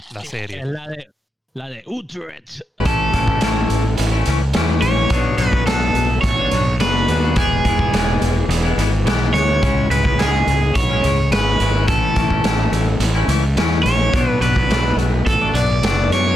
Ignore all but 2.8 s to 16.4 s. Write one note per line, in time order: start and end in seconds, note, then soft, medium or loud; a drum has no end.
2.84 3.10 A1 loud
2.84 3.41 A2 medium
2.84 3.12 E3 medium
2.84 2.99 E3 medium
2.84 2.99 G#3 medium
2.84 3.13 A3 medium
2.84 3.13 C#4 loud
2.84 2.99 C#4 medium
2.84 2.98 E4 medium
2.84 3.14 E4 medium
2.84 3.95 A4 medium
2.84 kick loud
2.84 closed hi-hat medium
3.13 3.39 A1 medium
3.13 3.41 E3 medium
3.13 3.29 A3 medium
3.13 3.27 C#4 medium
3.13 3.26 E4 medium
3.13 kick medium
3.13 closed hi-hat medium
3.27 3.42 A3 medium
3.27 3.42 C#4 medium
3.27 3.43 E4 medium
3.27 kick medium
3.41 3.68 A1 medium
3.41 4.12 A2 medium
3.41 3.60 E3 medium
3.41 3.84 E3 medium
3.41 3.60 G#3 medium
3.41 3.84 A3 medium
3.41 3.60 C#4 medium
3.41 3.84 C#4 medium
3.41 3.60 E4 medium
3.41 3.83 E4 medium
3.41 snare medium
3.41 closed hi-hat medium
3.70 3.95 A1 medium
3.70 closed hi-hat medium
3.85 muted overdriven electric guitar stroke medium
3.97 4.24 A1 medium
3.97 4.10 E3 medium
3.97 4.10 G#3 medium
3.97 4.10 C#4 medium
3.97 4.09 E4 medium
3.97 closed hi-hat medium
4.10 4.30 E3 medium
4.10 4.30 G#3 medium
4.10 4.30 C#4 medium
4.10 4.27 C#4 medium
4.10 4.29 E4 medium
4.10 4.27 E4 medium
4.15 4.26 A3 medium
4.26 4.52 C#2 medium
4.26 4.41 E3 medium
4.26 4.41 A3 medium
4.26 4.40 C#4 medium
4.26 4.39 E4 medium
4.26 closed hi-hat medium
4.41 muted overdriven electric guitar stroke soft
4.53 4.81 E2 medium
4.53 5.09 A2 medium
4.53 4.72 E3 medium
4.53 4.82 E3 loud
4.53 4.72 G#3 medium
4.53 4.82 A3 medium
4.53 4.72 C#4 medium
4.53 4.83 C#4 medium
4.53 4.72 E4 medium
4.53 snare loud
4.53 closed hi-hat medium
4.57 4.84 E4 medium
4.82 5.08 A#1 medium
4.82 5.09 E3 medium
4.82 4.97 A3 medium
4.82 4.96 C#4 medium
4.82 4.95 E4 medium
4.82 5.35 C#5 medium
4.82 closed hi-hat medium
4.96 5.10 A3 medium
4.96 5.09 C#4 medium
4.96 5.09 E4 medium
5.10 5.36 B1 loud
5.10 5.65 B2 medium
5.10 5.24 F#3 medium
5.10 5.38 F#3 medium
5.10 5.23 A3 medium
5.10 5.39 B3 medium
5.10 5.23 D4 medium
5.10 5.39 D4 loud
5.10 5.40 F#4 loud
5.10 5.23 A4 medium
5.10 kick loud
5.10 closed hi-hat medium
5.38 5.64 B1 medium
5.38 5.66 F#3 medium
5.38 5.55 B3 medium
5.38 5.53 D4 medium
5.38 5.52 F#4 medium
5.38 5.66 B4 medium
5.38 closed hi-hat medium
5.53 5.67 B3 medium
5.53 5.67 D4 medium
5.53 5.68 F#4 medium
5.53 kick medium
5.66 5.92 B1 medium
5.66 6.37 B2 medium
5.66 5.85 F#3 medium
5.66 6.10 F#3 medium
5.66 5.85 A3 medium
5.66 6.10 B3 medium
5.66 5.85 D4 medium
5.66 6.09 D4 medium
5.66 6.09 F#4 loud
5.66 6.21 A4 medium
5.66 5.86 A4 medium
5.66 snare loud
5.66 closed hi-hat medium
5.94 6.20 B1 medium
5.94 closed hi-hat medium
6.10 muted overdriven electric guitar stroke medium
6.21 6.49 A1 medium
6.21 6.38 F#3 medium
6.21 6.37 A3 medium
6.21 6.37 D4 medium
6.21 6.36 A4 medium
6.21 6.75 C#5 loud
6.21 kick medium
6.21 closed hi-hat medium
6.37 6.57 F#3 medium
6.37 6.56 A3 medium
6.37 6.51 B3 medium
6.37 6.56 D4 medium
6.37 6.51 D4 medium
6.37 6.52 F#4 medium
6.37 6.56 A4 medium
6.51 6.78 B1 medium
6.51 6.66 F#3 medium
6.51 6.66 B3 medium
6.51 6.65 D4 medium
6.51 6.65 F#4 medium
6.51 closed hi-hat medium
6.66 muted overdriven electric guitar stroke soft
6.79 7.06 F#1 medium
6.79 7.34 B2 loud
6.79 6.98 F#3 medium
6.79 7.06 F#3 medium
6.79 6.98 A3 medium
6.79 7.08 B3 loud
6.79 6.98 D4 medium
6.79 7.08 D4 loud
6.79 7.09 F#4 loud
6.79 6.99 A4 medium
6.79 7.39 B4 medium
6.79 snare loud
6.79 closed hi-hat medium
7.07 7.34 D#2 medium
7.07 7.34 F#3 medium
7.07 7.25 B3 medium
7.07 7.22 D4 medium
7.07 7.21 F#4 medium
7.07 closed hi-hat medium
7.22 7.36 B3 medium
7.22 7.35 D4 medium
7.22 7.35 F#4 medium
7.36 7.62 E1 loud
7.36 7.65 E3 medium
7.36 7.50 F#3 medium
7.36 7.65 G#3 medium
7.36 7.50 B3 medium
7.36 7.66 B3 medium
7.36 7.50 E4 medium
7.36 7.67 E4 medium
7.36 8.46 G#4 medium
7.36 7.49 G#4 medium
7.36 kick loud
7.36 closed hi-hat medium
7.64 7.90 E1 medium
7.64 7.92 E3 medium
7.64 7.82 G#3 medium
7.64 7.81 B3 medium
7.64 7.79 E4 medium
7.64 kick medium
7.64 closed hi-hat medium
7.79 7.94 G#3 medium
7.79 7.95 B3 medium
7.79 7.95 E4 medium
7.79 kick medium
7.93 8.19 E1 medium
7.93 8.77 E3 medium
7.93 8.11 F#3 medium
7.93 8.37 G#3 medium
7.93 8.11 B3 medium
7.93 8.35 B3 medium
7.93 8.12 E4 medium
7.93 8.36 E4 medium
7.93 8.12 G#4 medium
7.93 snare medium
7.93 closed hi-hat medium
8.21 8.47 E1 medium
8.21 closed hi-hat medium
8.36 muted overdriven electric guitar stroke medium
8.48 8.74 E1 medium
8.48 8.63 F#3 medium
8.48 8.63 B3 medium
8.48 8.63 E4 medium
8.48 8.62 G#4 medium
8.48 closed hi-hat medium
8.63 8.83 F#3 medium
8.63 8.78 G#3 medium
8.63 8.78 B3 medium
8.63 8.82 B3 medium
8.63 8.79 E4 medium
8.63 8.82 E4 medium
8.63 8.82 G#4 medium
8.77 9.03 G#1 medium
8.77 9.06 E3 medium
8.77 8.92 G#3 medium
8.77 8.91 B3 medium
8.77 8.91 E4 medium
8.77 closed hi-hat medium
8.92 muted overdriven electric guitar stroke soft
9.05 9.31 B1 medium
9.05 9.33 E3 medium
9.05 9.24 F#3 medium
9.05 9.34 G#3 medium
9.05 9.24 B3 medium
9.05 9.34 B3 loud
9.05 9.24 E4 medium
9.05 9.35 E4 loud
9.05 9.24 G#4 medium
9.05 snare loud
9.05 closed hi-hat medium
9.33 9.59 D2 medium
9.33 9.61 E3 medium
9.33 9.50 G#3 medium
9.33 9.49 B3 medium
9.33 9.48 E4 medium
9.33 9.91 C#5 medium
9.33 snare soft
9.33 closed hi-hat medium
9.48 9.62 G#3 medium
9.48 9.61 B3 medium
9.48 9.64 E4 medium
9.61 9.88 C#2 medium
9.61 9.76 C#3 medium
9.61 9.89 C#3 medium
9.61 9.76 G#3 medium
9.61 9.91 G#3 medium
9.61 9.76 B3 medium
9.61 9.92 C#4 medium
9.61 9.75 E4 medium
9.61 9.92 E4 medium
9.61 kick loud
9.61 closed hi-hat medium
9.77 muted clean electric guitar stroke soft
9.90 10.16 C#2 medium
9.90 10.17 C#3 medium
9.90 10.06 G#3 medium
9.90 10.05 C#4 medium
9.90 10.03 E4 medium
9.90 10.20 B4 medium
9.90 closed hi-hat medium
10.04 10.19 G#3 medium
10.04 10.20 C#4 medium
10.04 10.20 E4 medium
10.04 kick medium
10.18 10.44 C#2 medium
10.18 10.37 C#3 medium
10.18 10.89 C#3 medium
10.18 10.37 G#3 medium
10.18 10.61 G#3 medium
10.18 10.37 B3 medium
10.18 10.61 C#4 medium
10.18 10.37 E4 medium
10.18 10.61 E4 medium
10.18 10.77 G#4 medium
10.18 snare loud
10.18 closed hi-hat medium
10.47 10.73 C#2 medium
10.47 closed hi-hat medium
10.62 muted overdriven electric guitar stroke medium
10.75 11.01 B1 medium
10.75 10.90 C#3 medium
10.75 10.90 G#3 medium
10.75 10.89 B3 medium
10.75 10.89 E4 medium
10.75 11.32 C#5 medium
10.75 kick medium
10.75 closed hi-hat medium
10.89 11.09 C#3 medium
10.89 11.03 G#3 medium
10.89 11.09 G#3 medium
10.89 11.08 B3 medium
10.89 11.04 C#4 medium
10.89 11.04 E4 medium
10.89 11.08 E4 medium
11.03 11.30 C#2 medium
11.03 11.30 C#3 medium
11.03 11.17 G#3 medium
11.03 11.17 C#4 medium
11.03 11.17 E4 medium
11.03 closed hi-hat medium
11.18 muted overdriven electric guitar stroke soft
11.31 11.57 G#1 medium
11.31 11.58 C#3 medium
11.31 11.51 C#3 medium
11.31 11.59 G#3 medium
11.31 11.51 G#3 medium
11.31 11.51 B3 medium
11.31 11.60 C#4 loud
11.31 11.61 E4 medium
11.31 11.51 E4 medium
11.31 11.88 B4 medium
11.31 snare loud
11.31 closed hi-hat medium
11.59 11.86 G#1 medium
11.59 11.86 C#3 medium
11.59 11.75 G#3 medium
11.59 11.74 C#4 medium
11.59 11.73 E4 medium
11.59 closed hi-hat medium
11.74 11.88 G#3 medium
11.74 11.87 C#4 medium
11.74 11.86 E4 medium
11.87 12.14 A1 medium
11.87 12.42 A2 medium
11.87 12.02 E3 medium
11.87 12.13 E3 loud
11.87 12.02 G#3 medium
11.87 12.15 A3 medium
11.87 12.02 C#4 medium
11.87 12.15 C#4 medium
11.87 12.03 E4 medium
11.87 12.16 E4 loud
11.87 12.97 A4 medium
11.87 kick loud
11.87 closed hi-hat medium
12.04 muted clean electric guitar stroke medium
12.14 12.42 A1 loud
12.14 12.42 E3 medium
12.14 12.32 A3 medium
12.14 12.30 C#4 medium
12.14 12.29 E4 medium
12.14 kick medium
12.14 closed hi-hat medium
12.30 12.44 A3 medium
12.30 12.44 C#4 medium
12.30 12.44 E4 medium
12.30 kick medium
12.43 12.70 A1 medium
12.43 13.15 A2 medium
12.43 12.86 E3 medium
12.43 12.64 E3 medium
12.43 12.64 G#3 medium
12.43 12.86 A3 medium
12.43 12.85 C#4 medium
12.43 12.64 C#4 medium
12.43 12.85 E4 medium
12.43 12.64 E4 medium
12.43 snare loud
12.43 closed hi-hat medium
12.72 12.98 A1 medium
12.72 closed hi-hat medium
12.86 muted overdriven electric guitar stroke soft
13.00 13.26 A1 medium
13.00 13.16 E3 medium
13.00 13.15 G#3 medium
13.00 13.15 C#4 medium
13.00 13.14 E4 medium
13.00 closed hi-hat medium
13.15 13.35 E3 medium
13.15 13.34 G#3 medium
13.15 13.28 A3 medium
13.15 13.34 C#4 medium
13.15 13.29 C#4 medium
13.15 13.29 E4 medium
13.15 13.34 E4 medium
13.28 13.54 C#2 medium
13.28 13.43 E3 medium
13.28 13.42 A3 medium
13.28 13.42 C#4 medium
13.28 13.42 E4 medium
13.28 closed hi-hat medium
13.43 muted overdriven electric guitar stroke medium
13.56 13.83 E2 medium
13.56 14.12 A2 medium
13.56 13.76 E3 medium
13.56 13.83 E3 medium
13.56 13.76 G#3 medium
13.56 13.84 A3 medium
13.56 13.76 C#4 medium
13.56 13.85 C#4 loud
13.56 13.76 E4 medium
13.56 13.85 E4 loud
13.56 snare loud
13.56 closed hi-hat medium
13.83 14.12 A#1 medium
13.83 14.12 E3 medium
13.83 13.99 A3 medium
13.83 13.98 C#4 medium
13.83 13.96 E4 medium
13.83 14.30 C#5 medium
13.83 snare soft
13.83 closed hi-hat medium
13.98 14.13 A3 medium
13.98 14.12 C#4 medium
13.98 14.11 E4 medium
14.12 14.40 B1 loud
14.12 14.39 B2 medium
14.12 14.28 F#3 medium
14.12 14.40 F#3 medium
14.12 14.28 A3 medium
14.12 14.41 B3 medium
14.12 14.28 D4 medium
14.12 14.41 D4 loud
14.12 14.27 F#4 medium
14.12 kick loud
14.12 closed hi-hat medium
14.28 14.41 B4 medium
14.28 muted clean electric guitar stroke medium
14.40 14.67 B1 medium
14.40 14.68 B2 medium
14.40 14.56 F#3 medium
14.40 14.55 B3 medium
14.40 14.54 D4 medium
14.40 14.95 B4 medium
14.40 closed hi-hat medium
14.55 14.69 F#3 medium
14.55 14.70 B3 medium
14.55 14.70 D4 medium
14.55 kick medium
14.69 14.96 B1 medium
14.69 15.41 B2 medium
14.69 14.89 F#3 medium
14.69 15.12 F#3 medium
14.69 14.89 A3 medium
14.69 15.12 B3 medium
14.69 14.89 D4 medium
14.69 15.11 D4 medium
14.69 14.89 F#4 medium
14.69 snare loud
14.69 closed hi-hat medium
14.96 15.24 B1 medium
14.96 closed hi-hat medium
15.13 muted overdriven electric guitar stroke medium
15.26 15.53 A1 medium
15.26 15.41 F#3 medium
15.26 15.41 A3 medium
15.26 15.41 D4 medium
15.26 15.40 F#4 medium
15.26 15.56 A4 medium
15.26 kick medium
15.26 closed hi-hat medium
15.41 15.61 F#3 medium
15.41 15.54 F#3 medium
15.41 15.60 A3 medium
15.41 15.55 B3 medium
15.41 15.56 D4 medium
15.41 15.60 D4 medium
15.41 15.60 F#4 medium
15.54 15.81 B1 medium
15.54 15.82 B2 medium
15.54 15.69 F#3 medium
15.54 15.68 B3 medium
15.54 15.68 D4 medium
15.54 16.13 D5 loud
15.54 closed hi-hat medium
15.69 muted overdriven electric guitar stroke soft
15.82 16.09 F#1 medium
15.82 16.10 B2 loud
15.82 16.02 F#3 medium
15.82 16.11 F#3 loud
15.82 16.03 A3 medium
15.82 16.12 B3 medium
15.82 16.03 D4 medium
15.82 16.13 D4 loud
15.82 16.03 F#4 medium
15.82 snare loud
15.82 closed hi-hat medium
16.09 16.35 F#2 medium
16.09 16.35 B2 medium
16.09 16.26 F#3 medium
16.09 16.26 B3 medium
16.09 16.35 C#5 medium
16.09 closed hi-hat medium
16.14 16.24 D4 medium
16.26 16.35 F#3 medium
16.26 16.35 B3 medium
16.26 16.35 D4 medium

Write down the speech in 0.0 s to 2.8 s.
La Es serie. la de la de Utrecht